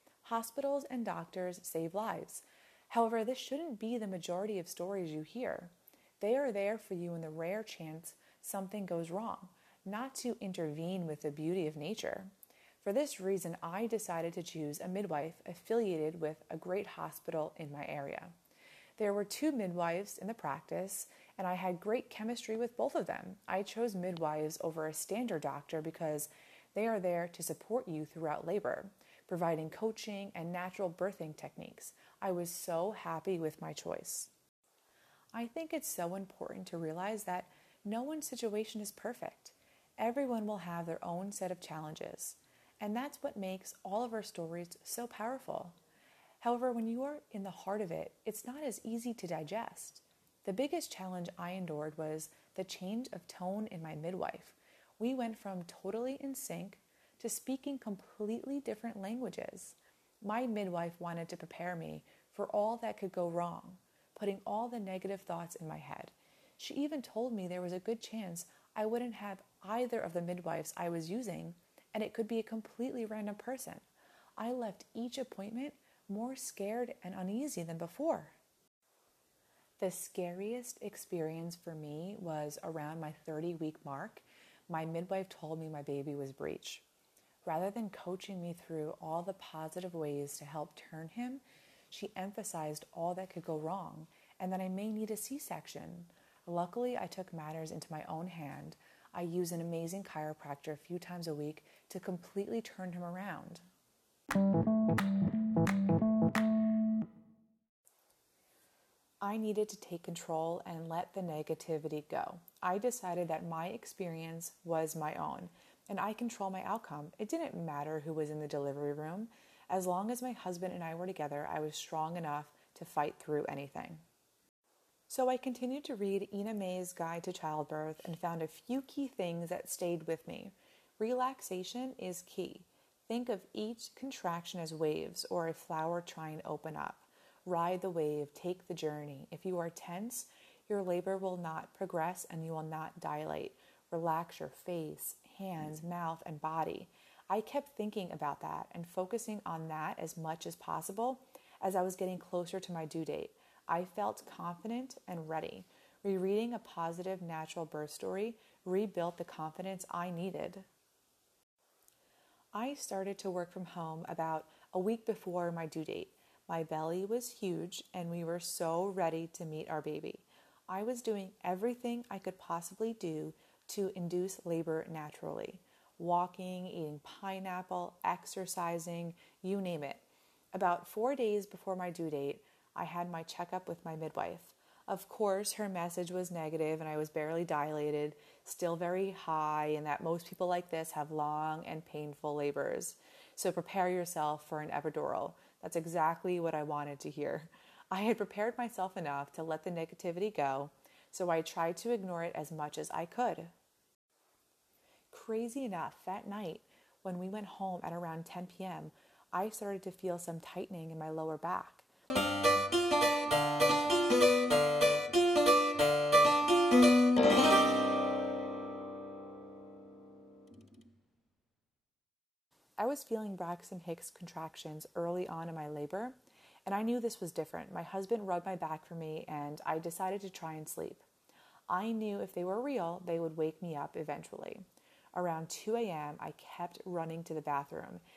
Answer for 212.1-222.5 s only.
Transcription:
<<
  \new Staff \with { instrumentName = "Harpsichord" } { \time 4/4 \key c \minor \tempo 4 = 45 f''16 <b' d''>16 f'16 <b' d''>16 f''16 <b' d''>16 f'16 <b' d''>16 f''16 <b' d''>16 f'16 <b' d''>16 f''16 <b' d''>16 f'16 <b' d''>16 | <c, g, g c' ees' g'>1 | }
  \new Staff \with { instrumentName = "Harpsichord" } { \time 4/4 \key c \minor \tuplet 3/2 { g,8 r8 d'8 d8 d'8 b8 d8 r8 d'8 d8 d'8 b8 } | r1 | }
>>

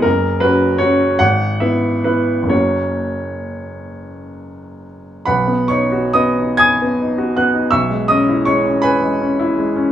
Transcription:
\new Staff \with { instrumentName = "Grand piano" } { \time 6/8 \key b \major \tempo 4. = 49 << { ais'8 b'8 cis''8 fis''8 e''8 b'8 | cis''2~ cis''8 r8 | <b' fis'' b''>8 <cis'' cis'''>8 <dis'' dis'''>8 <gis'' dis''' gis'''>4 <fis'' fis'''>8 | <e'' cis''' e'''>8 <dis'' dis'''>8 <cis'' cis'''>8 <b' gis'' b''>4. | } \\ { fis,,8 <fis cis' fis'>8 <fis cis' fis'>8 gis,,8 <b e'>8 <b e'>8 | <fis,, ais cis' fis'>2. | b,,16 b16 dis'16 fis'16 b16 dis'8 b16 dis'16 fis'16 b16 dis'16 | b,,16 gis16 cis'16 e'16 gis16 cis'8 gis16 cis'16 e'16 gis16 cis'16 | } >> }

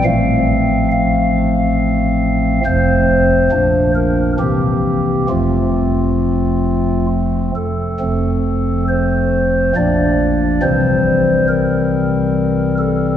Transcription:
<<
  \new Staff \with { instrumentName = "Pipe organ" } { \time 3/4 \key f \major \tempo 4 = 69 f''4 f''2 | c''4. bes'8 g'4 | f'2 r8 a'8~ | a'4 c''4 d''4 |
c''4 bes'4. a'8 | }
  \new Staff \with { instrumentName = "Pipe organ" } { \clef bass \time 3/4 \key f \major <a,, a, f a c'>2. | <f,, f, f a c'>4 <bes,, bes, f bes d'>4 <c, c e bes c'>4 | <f,, f, f a c'>2~ <f,, f, f a c'>8 r8 | <f,, f, f a c'>2 <bes,, bes, f bes d'>4 |
<c, c e g c'>2. | }
>>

